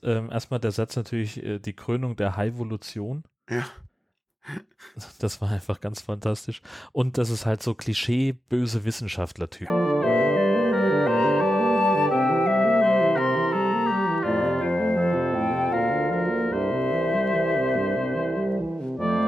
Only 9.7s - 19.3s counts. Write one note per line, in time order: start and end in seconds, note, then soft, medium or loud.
9.70 10.04 D3 soft
9.70 9.87 F3 soft
9.70 9.99 F4 soft
9.70 10.04 D5 medium
9.86 10.03 D3 soft
10.02 12.13 G2 soft
10.02 10.23 A#2 soft
10.02 14.65 G4 soft
10.02 10.72 C5 soft
10.02 10.38 E5 medium
10.22 10.39 D3 soft
10.37 10.56 G3 soft
10.37 11.09 D5 medium
10.55 10.74 A#3 soft
10.72 10.92 G3 soft
10.72 11.08 A#4 soft
10.90 11.08 D3 soft
11.07 11.26 A#2 soft
11.07 11.42 C5 soft
11.07 11.42 A#5 medium
11.25 11.43 D3 soft
11.40 11.61 G3 soft
11.40 12.10 D5 medium
11.40 12.09 A5 medium
11.60 11.78 A#3 soft
11.77 11.96 G3 soft
11.95 12.11 D3 soft
12.10 13.97 C3 soft
12.10 12.31 C3 soft
12.10 12.81 E5 soft
12.10 12.48 G5 medium
12.30 12.49 E3 soft
12.47 12.68 G3 soft
12.47 13.20 E5 medium
12.66 12.85 A#3 soft
12.81 13.03 G3 soft
12.81 13.18 C5 soft
13.01 13.20 E3 soft
13.16 13.38 C3 soft
13.16 13.54 A#4 soft
13.16 13.53 C6 medium
13.36 13.56 E3 soft
13.52 13.75 G3 soft
13.52 13.88 A4 soft
13.52 14.23 A#5 medium
13.73 13.92 A#3 soft
13.86 14.24 G4 soft
13.90 14.10 G3 soft
14.09 14.24 E3 soft
14.23 15.74 F2 soft
14.23 14.45 A2 soft
14.23 14.70 F4 soft
14.23 14.62 D5 medium
14.43 14.62 C3 soft
14.61 14.81 F3 soft
14.61 15.36 C5 soft
14.79 14.98 A3 soft
14.96 15.16 F3 soft
14.96 16.47 F4 soft
14.96 15.75 A4 soft
15.14 15.35 C3 soft
15.34 15.54 A2 soft
15.34 15.74 G5 soft
15.53 15.71 C3 soft
15.71 16.51 D2 soft
15.71 15.92 A#2 soft
15.71 16.10 A#4 soft
15.71 16.23 F5 soft
15.91 16.11 D3 soft
16.10 16.30 F3 soft
16.10 16.54 A#4 soft
16.28 16.50 A#3 soft
16.51 18.60 C2 soft
16.51 16.73 G2 soft
16.51 18.60 G4 soft
16.51 18.59 C5 soft
16.51 18.55 E5 soft
16.72 16.94 C3 soft
16.92 17.15 E3 soft
17.14 17.36 G3 soft
17.35 17.57 E3 soft
17.56 17.77 C3 soft
17.76 17.97 G2 soft
17.96 18.17 C3 soft
18.15 18.38 E3 soft
18.37 18.61 G3 soft
18.60 18.82 E3 soft
18.80 18.99 C3 soft
18.99 19.27 F2 soft
18.99 19.20 F3 soft
18.99 19.27 A3 soft
18.99 19.27 C5 soft
18.99 19.27 D5 medium
19.19 19.27 A3 soft